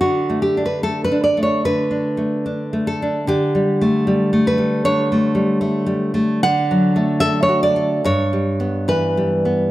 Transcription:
\new Staff \with { instrumentName = "Nylon-string guitar" } { \time 4/4 \key d \major \tempo 4 = 74 << { fis'8 g'16 b'16 a'16 b'16 d''16 cis''16 b'4. a'8 | g'4. b'8 cis''2 | fis''4 e''16 cis''16 d''8 cis''4 b'4 | } \\ { \tuplet 3/2 { d8 a8 d'8 a8 d'8 a8 d8 d'8 a8 d'8 a8 d'8 } | \tuplet 3/2 { d8 g8 a8 g8 a8 g8 d8 a8 g8 a8 g8 a8 } | \tuplet 3/2 { d8 fis8 a8 a'8 fis'8 a'8 g,8 g8 b8 e8 g8 b8 } | } >> }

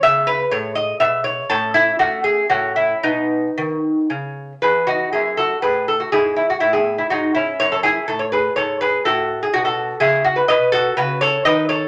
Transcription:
<<
  \new Staff \with { instrumentName = "Lute" } { \time 3/4 \key e \major \tempo 4 = 122 << { e''8 b'8 cis''8 dis''8 e''8 cis''8 | a'8 e'8 fis'8 gis'8 fis'8 e'8 | dis'2 r4 | <gis' b'>8 <dis' fis'>8 <e' gis'>8 <fis' a'>8 <gis' b'>8 a'16 fis'16 |
<e' gis'>8 e'16 fis'16 e'16 <e' gis'>8 e'16 <dis' fis'>8 <cis' e'>8 | cis''16 a'16 <e' gis'>8 a'16 cis''16 <gis' b'>8 <a' cis''>8 <gis' b'>8 | <fis' a'>8. gis'16 fis'16 <fis' a'>8. <e' gis'>8 fis'16 b'16 | <b' dis''>8 <fis' a'>8 <fis' b'>8 <a' cis''>8 <b' dis''>8 <a' cis''>8 | } \\ { gis2. | cis'2 cis'4 | b2. | r2. |
r2. | r2. | r2. | r2. | } >> }
  \new Staff \with { instrumentName = "Lute" } { \clef bass \time 3/4 \key e \major cis4 a,4 b,4 | a,4 a4 a,4 | b,4 dis4 cis4 | e,4 fis,4 a,4 |
gis,4 a,4 gis,4 | fis,4 a,4 gis,4 | a,4 b,4 cis4 | b,4 cis4 dis4 | }
>>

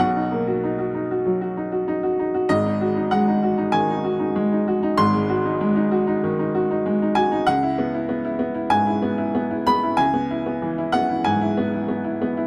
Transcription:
\new Staff \with { instrumentName = "Upright piano" } { \time 4/4 \key cis \dorian \tempo 4 = 96 << { fis''2.~ fis''8 r8 | dis''4 fis''4 gis''2 | bis''2.~ bis''8 gis''8 | fis''2 gis''4. b''8 |
gis''4. fis''8 gis''4. r8 | } \\ { <b,, b, fis'>16 dis'16 ais16 fis'16 dis'16 fis'16 dis'16 fis'16 fis16 fis'16 dis'16 fis'16 dis'16 fis'16 dis'16 fis'16 | <gis,, gis,>16 dis'16 fis'16 dis'16 gis16 dis'16 fis'16 dis'16 dis16 dis'16 fis'16 dis'16 gis16 dis'16 fis'16 dis'16 | <gis,, gis,>16 gis16 fis'16 dis'16 gis16 dis'16 fis'16 dis'16 dis16 dis'16 fis'16 dis'16 gis16 dis'16 fis'16 dis'16 | cis,16 e'16 b16 e'16 b16 e'16 b16 e'16 gis,16 e'16 b16 e'16 b16 e'16 b16 e'16 |
cis,16 b16 e'16 b16 e16 e'16 b16 e'16 gis,16 e'16 b16 e'16 b16 e'16 b16 e'16 | } >> }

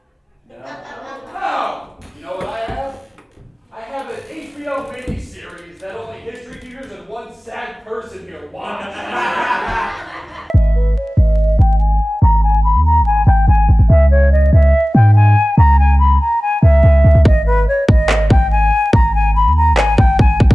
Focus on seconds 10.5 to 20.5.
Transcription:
<<
  \new Staff \with { instrumentName = "Flute" } { \time 4/4 \key gis \minor \tempo 4 = 143 dis''8 b'8 cis''8 dis''4 g''8 gis''4 | ais''8 gis''8 b''8 ais''8 gis''8 g''8 gis''8 r8 | e''8 cis''8 dis''8 e''4 g''8 gis''4 | ais''8 gis''8 b''8 ais''8 gis''8 e''4. |
dis''8 b'8 cis''8 dis''4 g''8 gis''4 | ais''8 gis''8 b''8 ais''8 gis''8 g''8 gis''8 r8 | }
  \new Staff \with { instrumentName = "808-style bass" } { \clef bass \time 4/4 \key gis \minor gis,,4 r8 gis,,4 gis,,4 r8 | gis,,4~ gis,,16 dis,8~ dis,32 gis,,8~ gis,,32 gis,,8 gis,,8 gis,,16 gis,,16 | cis,4. cis,8 r8 gis,4 r8 | cis,4. r4 cis,8 cis,8 cis,16 cis,16 |
gis,,4 r8 gis,,4 gis,,4 r8 | gis,,4~ gis,,16 dis,8~ dis,32 gis,,8~ gis,,32 gis,,8 gis,,8 gis,,16 gis,,16 | }
  \new DrumStaff \with { instrumentName = "Drums" } \drummode { \time 4/4 r4 r4 r4 r4 | r4 r4 r4 r4 | r4 r4 r4 r4 | r4 r4 r4 r4 |
bd4 r8 bd8 hc8 bd8 r4 | bd4 r4 hc8 bd8 bd8 bd16 bd16 | }
>>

